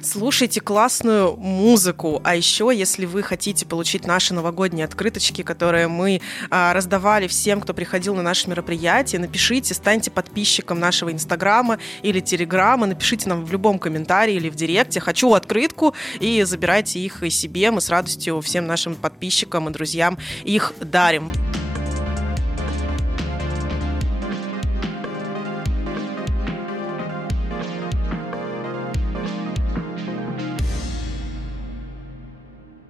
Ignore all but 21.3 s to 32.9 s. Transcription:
Already playing: ambient pad C3 F3 D4, synth keys F3 G#3 C4 D4
21.34 analog synth bass D2, analog polysynth G#3 D4 F4 C5 D5, kick, closed hi-hat
21.55 analog synth bass D2, analog polysynth G#3 D4 F4 C5 F5, snare, closed hi-hat
21.75 analog synth bass D2, analog polysynth G#3 D4 F4 C5 D5, cross-stick, closed hi-hat
21.86 closed hi-hat
21.91 closed hi-hat
21.96 closed hi-hat
22.06 analog synth bass D2, analog polysynth G#3 D4 F4 C5 D5
22.16 analog synth bass D2, analog polysynth G#3 D4 F4 C5 F5, closed hi-hat
22.36 analog synth bass D2, synth keys F3 G#3 C4 D4, analog polysynth G#3 D4 F4 C5 D5, kick, closed hi-hat
22.57 analog synth bass D2, analog polysynth G#3 D4 F4 C5 D5, closed hi-hat
22.66 synth keys F3 G#3 C4 D4, cross-stick, closed hi-hat
22.73 closed hi-hat
22.78 closed hi-hat
22.88 analog synth bass D2, analog polysynth G#3 D4 F4 C5 D5
22.98 analog synth bass D2, analog polysynth G#3 D4 F4 C5 D5, kick, closed hi-hat
23.19 analog synth bass D2, analog polysynth G#3 D4 F4 C5 F5, snare, closed hi-hat
23.39 analog synth bass D2, synth keys F3 G#3 C4 D4, analog polysynth G#3 D4 F4 C5 D5, closed hi-hat
23.50 closed hi-hat
23.55 closed hi-hat
23.60 closed hi-hat
23.71 analog synth bass D2, analog polysynth G#3 D4 F4 C5 D5, snare
23.80 analog synth bass D2, synth keys F3 G#3 C4 D4, analog polysynth G#3 D4 F4 C5 F5, closed hi-hat
24.00 ambient pad D#3 F4 G4, synth keys G3 G#3 C4 D#4, analog polysynth G#3 F4 G4 C5 D#5, kick, closed hi-hat
24.22 analog polysynth G#3 F4 G4 C5 D5, closed hi-hat
24.30 synth keys G3 G#3 C4, cross-stick, snare, closed hi-hat
24.34 synth keys D#4, closed hi-hat
24.43 closed hi-hat
24.53 analog polysynth G#3 F4 G4 C5 D#5
24.63 analog polysynth G#3 F4 G4 C5 D#5, kick, closed hi-hat
24.83 analog polysynth G#3 F4 G4 C5 F5, snare, closed hi-hat
25.04 analog polysynth G#3 F4 G4 C5 D5, cross-stick, closed hi-hat
25.15 closed hi-hat
25.20 closed hi-hat
25.25 closed hi-hat
25.35 analog polysynth G#3 F4 G4 C5 D#5
25.45 analog polysynth G#3 F4 G4 C5 F5, closed hi-hat
25.65 synth keys G3 G#3 C4 D#4, analog polysynth G#3 F4 G4 C5 D#5, kick, closed hi-hat
25.86 analog polysynth G#3 F4 G4 C5 D5, closed hi-hat
25.95 synth keys G3 G#3 C4, cross-stick, closed hi-hat
25.99 synth keys D#4, closed hi-hat
26.07 closed hi-hat
26.17 analog polysynth G#3 F4 G4 C5 D#5
26.27 analog polysynth G#3 F4 G4 C5 D#5, kick
26.48 analog polysynth G#3 F4 G4 C5 F5, snare, closed hi-hat
26.68 analog polysynth G#3 F4 G4 C5 D5, closed hi-hat
26.79 closed hi-hat
26.84 closed hi-hat
26.89 closed hi-hat
26.99 analog polysynth G#3 F4 G4 C5 D#5, snare
27.09 analog polysynth G#3 F4 G4 C5 F5, closed hi-hat
27.29 ambient pad C3 A#3 D#4, synth keys F3 G#3 C4 D#4, analog polysynth A#3 F4 G#4 C5 D#5, kick
27.51 analog polysynth A#3 F4 G#4 C5 D5, closed hi-hat
27.59 synth keys F3 G#3 C4, cross-stick, snare, closed hi-hat
27.63 synth keys D#4, closed hi-hat
27.71 closed hi-hat
27.82 analog polysynth A#3 F4 G#4 C5 D#5
27.92 analog polysynth A#3 F4 G#4 C5 D#5, kick
28.12 analog polysynth A#3 F4 G#4 C5 F5, snare, closed hi-hat
28.33 analog polysynth A#3 F4 G#4 C5 D5, cross-stick, closed hi-hat
28.43 closed hi-hat
28.48 closed hi-hat
28.53 closed hi-hat
28.64 analog polysynth A#3 F4 G#4 C5 D#5
28.74 analog polysynth A#3 F4 G#4 C5 F5, closed hi-hat
28.93 synth keys F3 G#3 C4 D#4, analog polysynth A#3 F4 G#4 C5 D#5, kick
29.15 analog polysynth A#3 F4 G#4 C5 D5, closed hi-hat
29.23 synth keys F3 G#3 C4, cross-stick
29.27 synth keys D#4
29.46 analog polysynth A#3 F4 G#4 C5 D#5
29.56 analog polysynth A#3 F4 G#4 C5 D#5, kick
29.77 analog polysynth A#3 F4 G#4 C5 F5, snare, closed hi-hat
29.96 synth keys F3 G#3 C4 D#4, closed hi-hat
30.08 analog polysynth A#3 F4 G#4 C5 D#5, closed hi-hat
30.13 closed hi-hat
30.18 analog polysynth A#3 F4 G#4 C5 G5, closed hi-hat
30.28 snare
30.37 synth keys F3 G#3 C4 D#4, analog polysynth A#3 F4 G#4 C5 F5
30.56 analog synth bass C2, synth keys D#3 G3 A#3, analog polysynth A#3 D#4 G4 C5 D5, kick, crash, impact
30.62 synth keys D4

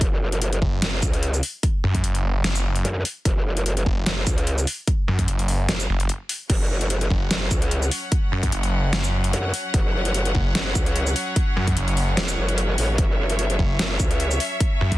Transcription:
0.01 wobble bass F#1, kick, closed hi-hat
0.32 closed hi-hat
0.42 closed hi-hat
0.53 closed hi-hat
0.62 detuned saw bass F#1, kick
0.82 wobble bass F#1, snare, closed hi-hat
1.02 wobble bass C#2, kick, shaker
1.13 closed hi-hat
1.23 closed hi-hat
1.34 shaker
1.43 open hi-hat
1.63 kick, closed hi-hat
1.83 detuned saw bass F#2
1.95 kick, closed hi-hat
2.04 detuned saw bass F#1, closed hi-hat
2.15 closed hi-hat
2.44 detuned saw bass F#1, snare, closed hi-hat
2.55 shaker
2.76 closed hi-hat
2.85 wobble bass F#2, closed hi-hat
3.05 open hi-hat
3.25 wobble bass F#1, kick, closed hi-hat
3.57 closed hi-hat
3.66 closed hi-hat
3.77 closed hi-hat
3.86 detuned saw bass F#1, kick
4.06 wobble bass F#1, snare, closed hi-hat
4.27 wobble bass C#2, kick, shaker
4.38 closed hi-hat
4.47 closed hi-hat
4.58 shaker
4.67 open hi-hat
4.87 kick, closed hi-hat
5.08 detuned saw bass F#2
5.19 kick, closed hi-hat
5.28 detuned saw bass F#1, closed hi-hat
5.39 closed hi-hat
5.48 open hi-hat
5.69 wobble bass F#1, snare, closed hi-hat
5.80 shaker
5.89 detuned saw bass F#1
6.00 closed hi-hat
6.09 closed hi-hat
6.29 open hi-hat
6.50 wobble bass F#1, string section F#3 C#4 C#5 F#5, kick, closed hi-hat, crash
6.81 closed hi-hat
6.90 closed hi-hat
7.01 closed hi-hat
7.10 detuned saw bass F#1, kick
7.31 wobble bass F#1, snare, closed hi-hat
7.51 wobble bass C#2, kick, shaker
7.62 closed hi-hat
7.71 closed hi-hat
7.82 shaker
7.91 open hi-hat
8.12 kick, closed hi-hat
8.32 detuned saw bass F#2
8.43 kick, closed hi-hat
8.52 detuned saw bass F#1, closed hi-hat
8.63 closed hi-hat
8.93 detuned saw bass F#1, snare, closed hi-hat
9.04 shaker
9.24 closed hi-hat
9.33 wobble bass F#2, closed hi-hat
9.54 open hi-hat
9.74 wobble bass F#1, kick, closed hi-hat
10.05 closed hi-hat
10.14 closed hi-hat
10.25 closed hi-hat
10.35 detuned saw bass F#1, kick
10.55 wobble bass F#1, snare, closed hi-hat
10.75 wobble bass C#2, kick, shaker
10.86 closed hi-hat
10.96 closed hi-hat
11.07 shaker
11.16 open hi-hat
11.36 kick, closed hi-hat
11.56 detuned saw bass F#2
11.67 kick, closed hi-hat
11.77 detuned saw bass F#1, closed hi-hat
11.88 closed hi-hat
11.97 open hi-hat
12.17 wobble bass E1, snare, closed hi-hat
12.28 shaker
12.38 wobble bass F#1
12.49 closed hi-hat
12.58 closed hi-hat
12.78 wobble bass A1, open hi-hat
12.98 wobble bass F#1, string section E5, kick, closed hi-hat
13.30 closed hi-hat
13.39 closed hi-hat
13.50 closed hi-hat
13.59 detuned saw bass F#1, kick
13.79 wobble bass F#1, snare, closed hi-hat
14.00 wobble bass C#2, kick, shaker
14.11 closed hi-hat
14.20 closed hi-hat
14.31 shaker
14.40 open hi-hat
14.60 kick, closed hi-hat
14.81 detuned saw bass F#2
14.92 kick, closed hi-hat

